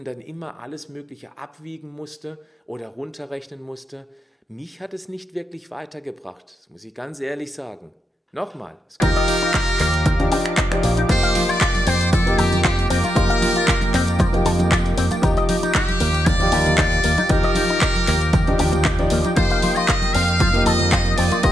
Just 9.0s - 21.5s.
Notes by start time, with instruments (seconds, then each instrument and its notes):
Already playing: analog synth pad G4 F5
9.01 fingered electric bass D#2, grand piano F3 D#4 G4, clean electric guitar D#4, trumpet section A#4, analog synth pad D6, kick, closed hi-hat
9.16 clean electric guitar D#5, closed hi-hat
9.28 clean electric guitar D#4, open hi-hat
9.42 clean electric guitar D#4, closed hi-hat
9.54 clean electric guitar D#4, kick, clap, closed hi-hat
9.68 closed hi-hat
9.80 fingered electric bass D#2, clean electric guitar A#3, clap, open hi-hat
9.94 closed hi-hat
10.06 clean electric guitar D#3, kick, closed hi-hat
10.20 grand piano F3 D4 D#4 G4, closed hi-hat
10.31 grand piano F3 D4 D#4 G4, clean electric guitar G4, open hi-hat
10.46 finger snap, closed hi-hat
10.57 clean electric guitar D#4, kick, clap, closed hi-hat
10.71 grand piano F3 D#4 G4 D5, finger snap, closed hi-hat
10.83 fingered electric bass A#1, clean electric guitar A#3, open hi-hat
10.97 clean electric guitar D#4, closed hi-hat
11.09 fingered electric bass F2, grand piano F3 A#3 D#4 G4, analog synth pad A#3 G5, clean electric guitar F4, trumpet section C5, kick, closed hi-hat, tambourine, crash
11.23 clean electric guitar F5, closed hi-hat, tambourine
11.35 clean electric guitar F4, open hi-hat, high conga
11.49 clean electric guitar F4, trumpet section D5, closed hi-hat, tambourine
11.60 clean electric guitar F4, kick, clap, closed hi-hat, tambourine
11.75 closed hi-hat, tambourine, high conga
11.87 fingered electric bass F2, clean electric guitar C4, trumpet section C5, open hi-hat
12.01 closed hi-hat, tambourine
12.12 clean electric guitar F3, trumpet section A4, kick, closed hi-hat, tambourine, high conga
12.26 grand piano F3 A#3 D#4 G4, closed hi-hat, tambourine
12.38 fingered electric bass F2, trumpet section G4, clean electric guitar A4, open hi-hat, low conga
12.52 closed hi-hat, tambourine, high conga, low conga
12.63 clean electric guitar F4, trumpet section G4, kick, clap, closed hi-hat, tambourine
12.79 closed hi-hat, tambourine
12.90 fingered electric bass F2, clean electric guitar C4, trumpet section A#4, open hi-hat
13.04 clean electric guitar F4, closed hi-hat, tambourine, high conga
13.15 fingered electric bass F2, grand piano F3 A#3 D#4 G4, clean electric guitar F4, kick, closed hi-hat, tambourine
13.29 clean electric guitar F5, closed hi-hat, tambourine
13.42 clean electric guitar F4, open hi-hat, high conga
13.56 clean electric guitar F4, closed hi-hat, tambourine
13.68 clean electric guitar F4, kick, clap, closed hi-hat, tambourine
13.81 closed hi-hat, tambourine, high conga
13.94 fingered electric bass F2, clean electric guitar C4, clap, open hi-hat
14.07 closed hi-hat, tambourine
14.19 clean electric guitar F3, kick, closed hi-hat, tambourine, high conga
14.32 grand piano F3 A#3 D#4 G4, closed hi-hat, tambourine
14.45 fingered electric bass F2, clean electric guitar A4, open hi-hat, low conga
14.59 closed hi-hat, tambourine, high conga, low conga
14.71 clean electric guitar F4, kick, clap, closed hi-hat, tambourine
14.85 closed hi-hat, tambourine
14.97 fingered electric bass F2, clean electric guitar C4, open hi-hat
15.11 clean electric guitar F4, closed hi-hat, tambourine, high conga
15.22 fingered electric bass D#2, grand piano F3 D#4 G4, clean electric guitar D#4, analog synth pad G4 F5 D6, kick, closed hi-hat, tambourine
15.37 clean electric guitar D#5, closed hi-hat, tambourine
15.49 clean electric guitar D#4, open hi-hat, high conga
15.63 clean electric guitar D#4, closed hi-hat, tambourine
15.74 clean electric guitar D#4, trumpet section G4, kick, clap, closed hi-hat, tambourine
15.88 closed hi-hat, tambourine, high conga
16.00 fingered electric bass D#2, clean electric guitar A#3, open hi-hat
16.14 closed hi-hat, tambourine
16.26 clean electric guitar D#3, trumpet section D5, kick, closed hi-hat, tambourine, high conga
16.39 grand piano F3 D#4 G4 D5, closed hi-hat, tambourine
16.52 fingered electric bass D#2, clean electric guitar G4, open hi-hat, low conga
16.66 closed hi-hat, tambourine, high conga, low conga
16.78 clean electric guitar D#4, trumpet section D5, kick, clap, closed hi-hat, tambourine
16.92 closed hi-hat, tambourine
17.04 fingered electric bass D#2, clean electric guitar A#3, open hi-hat
17.18 clean electric guitar D#4, closed hi-hat, tambourine, high conga
17.29 fingered electric bass D#2, grand piano F3 D#4 G4, clean electric guitar D#4, trumpet section A#4, analog synth pad G5, kick, closed hi-hat, tambourine
17.43 clean electric guitar D#5, closed hi-hat, tambourine
17.55 clean electric guitar D#4, open hi-hat, high conga
17.69 clean electric guitar D#4, closed hi-hat, tambourine
17.81 clean electric guitar D#4, kick, clap, closed hi-hat, tambourine
17.96 closed hi-hat, tambourine, high conga
18.07 fingered electric bass D#2, clean electric guitar A#3, clap, open hi-hat
18.21 closed hi-hat, tambourine
18.33 clean electric guitar D#3, kick, closed hi-hat, tambourine, high conga
18.47 grand piano F3 D4 D#4 G4, closed hi-hat, tambourine
18.58 fingered electric bass D#2, grand piano F3 D4 D#4 G4, clean electric guitar G4, open hi-hat, low conga
18.72 closed hi-hat, tambourine, high conga, low conga
18.85 clean electric guitar D#4, kick, clap, closed hi-hat, tambourine
18.99 grand piano F3 D#4 G4 D5, closed hi-hat, tambourine
19.10 fingered electric bass D#2, clean electric guitar A#3, open hi-hat
19.25 clean electric guitar D#4, closed hi-hat, tambourine, high conga
19.36 fingered electric bass F2, grand piano F3 A#3 D#4 G4, analog synth pad A#3 D#6, clean electric guitar F4, trumpet section C5, kick, closed hi-hat, tambourine
19.51 clean electric guitar F5, closed hi-hat, tambourine
19.62 clean electric guitar F4, open hi-hat, high conga
19.75 clean electric guitar F4, trumpet section D#5, closed hi-hat, tambourine
19.88 clean electric guitar F4, kick, clap, closed hi-hat, tambourine
20.02 closed hi-hat, tambourine, high conga
20.14 fingered electric bass F2, clean electric guitar C4, trumpet section F5, open hi-hat
20.28 closed hi-hat, tambourine
20.39 clean electric guitar F3, kick, closed hi-hat, tambourine, high conga
20.53 grand piano F3 A#3 D#4 G4, closed hi-hat, tambourine
20.65 fingered electric bass F2, clean electric guitar A4, trumpet section D#5, open hi-hat, low conga
20.79 closed hi-hat, tambourine, high conga, low conga
20.91 clean electric guitar F4, kick, clap, closed hi-hat, tambourine
21.06 closed hi-hat, tambourine
21.17 fingered electric bass F2, clean electric guitar C4, trumpet section D5, open hi-hat
21.32 clean electric guitar F4, closed hi-hat, tambourine, high conga
21.43 fingered electric bass F2, grand piano F3 A#3 D#4 G4, clean electric guitar F4, trumpet section D#5, kick, closed hi-hat, tambourine